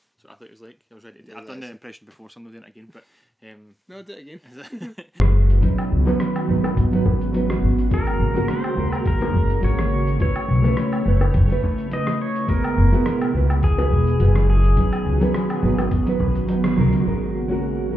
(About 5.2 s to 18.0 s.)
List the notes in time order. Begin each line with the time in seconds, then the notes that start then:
Already playing: F#1 B2 G#3 E4 F#4 B4
5.21 cross-stick, closed hi-hat, shaker
5.50 closed hi-hat, shaker
5.61 D#3 F#3 B3 C#4 D#4 F#4 B4, kick, closed hi-hat, shaker
5.78 closed hi-hat, low woodblock, shaker
5.92 C#2
6.05 F#3 C#4 D#4 B4, high bongo, shaker
6.20 cross-stick, closed hi-hat, shaker
6.36 closed hi-hat, low woodblock, shaker
6.47 G#1 F#3 C#4 D#4 B4
6.64 high bongo, low woodblock, shaker
6.77 G#1, kick, closed hi-hat, shaker
6.91 F#3 C#4 D#4 B4, closed hi-hat, shaker
7.06 G#1, kick, high bongo
7.21 closed hi-hat, shaker
7.33 F#3 C#4 D#4 B4, closed hi-hat, shaker
7.50 cross-stick, closed hi-hat, shaker
7.62 G#1
7.78 closed hi-hat, shaker
7.90 C#3 G#3 A#3 C#4 F#4 A#4, kick, closed hi-hat, shaker
7.94 A#4
8.07 closed hi-hat, low woodblock, shaker
8.20 G#1
8.34 G#3 C#4 F#4 A#4, shaker
8.48 C5, cross-stick, closed hi-hat, shaker
8.64 closed hi-hat, low woodblock, shaker
8.75 D#2 G#3 C#4 F#4 A#4
8.92 A#4, low woodblock, shaker
9.06 A#4, kick, closed hi-hat, shaker
9.19 G#3 C#4 F#4 A#4, closed hi-hat, high bongo, shaker
9.34 F#1, kick
9.50 closed hi-hat, shaker
9.61 G#1 G#3 C#4 F#4 A#4 C#5, closed hi-hat, shaker
9.79 cross-stick, closed hi-hat, shaker
10.07 closed hi-hat, shaker
10.18 A3 C#4 E4 B4 C#5, kick, closed hi-hat, shaker
10.36 closed hi-hat, low woodblock, shaker
10.48 B1
10.63 A3 C#4 E4, high bongo, shaker
10.67 B4
10.77 cross-stick, closed hi-hat, shaker
10.93 closed hi-hat, low woodblock, shaker
11.04 F#1 A3 C#4 E4 B4
11.21 high bongo, low woodblock, shaker
11.34 F#1, kick, closed hi-hat, shaker
11.48 A3 C#4 E4 B4, closed hi-hat, shaker
11.63 kick, high bongo
11.78 closed hi-hat, shaker
11.90 A3 C#4 E4 B4 D#5, closed hi-hat, shaker
12.07 cross-stick, closed hi-hat, shaker
12.22 C#5
12.36 closed hi-hat, shaker
12.47 B2 G#3 B3 E4 F#4 A#4, kick, closed hi-hat, shaker
12.64 closed hi-hat, low woodblock, shaker
12.77 F#1
12.91 G#3 B3 E4 F#4, shaker
13.06 cross-stick, closed hi-hat, shaker
13.21 closed hi-hat, low woodblock, shaker
13.33 C#2 G#3 E4 F#4 B4
13.50 low woodblock, shaker
13.63 G#4, kick, closed hi-hat, shaker
13.77 G#3 E4 F#4 B4, closed hi-hat, high bongo, shaker
13.91 E1, kick
14.07 closed hi-hat, shaker
14.18 F#1 G#3 E4 F#4 B4, closed hi-hat, shaker
14.36 cross-stick, closed hi-hat, shaker
14.50 G#4
14.64 closed hi-hat, shaker
14.76 D#3 F#3 B3 C#4 D#4 F#4 B4, kick, closed hi-hat, shaker
14.93 closed hi-hat, low woodblock, shaker
15.06 C#2
15.20 F#3 C#4 D#4 B4, closed hi-hat, high bongo, shaker
15.34 cross-stick, closed hi-hat, shaker
15.50 closed hi-hat, low woodblock, shaker
15.61 G#1 F#3 C#4 D#4 B4
15.78 closed hi-hat, high bongo, low woodblock, shaker
15.91 kick, closed hi-hat, shaker
16.05 F#3 C#4 D#4 B4, closed hi-hat, shaker
16.20 B1, kick, high bongo
16.35 G#1, closed hi-hat, shaker
16.47 F#3 C#4 D#4 B4, closed hi-hat, shaker
16.64 cross-stick, closed hi-hat, shaker
16.76 C#2 F#3 C#4 D#4 A#4
16.93 closed hi-hat, shaker
17.04 G#1 C#3 G#3 A#3 C#4 F#4 A#4
17.48 G#3 C#4 F#4 A#4
17.89 G#3 C#4 F#4